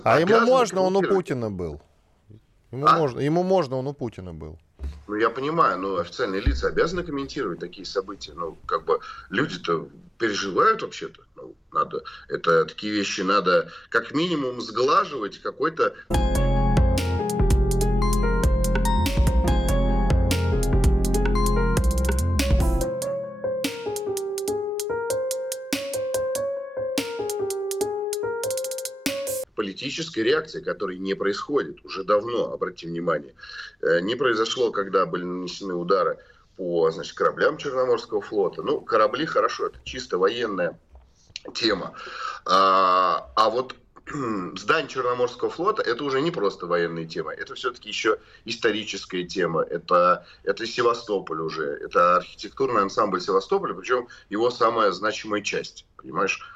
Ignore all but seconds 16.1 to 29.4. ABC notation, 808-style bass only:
X:1
M:4/4
L:1/16
Q:1/4=144
K:Fm
V:1 name="808-style bass" clef=bass
F,,,2 F,,,3 =E,,, F,,4 z2 E,,, F,,,3- | F,,,6 F,,,4- F,,, F,, F,,, F,,, C,,2 | F,,,2 F,,,4 F,,4 =E,,,2 F,,, F,,,3- | F,,,6 C,,4 F,,3/2 C,,3/2 F,,, =E,,,2 |
z16 | z16 | z16 | z16 |]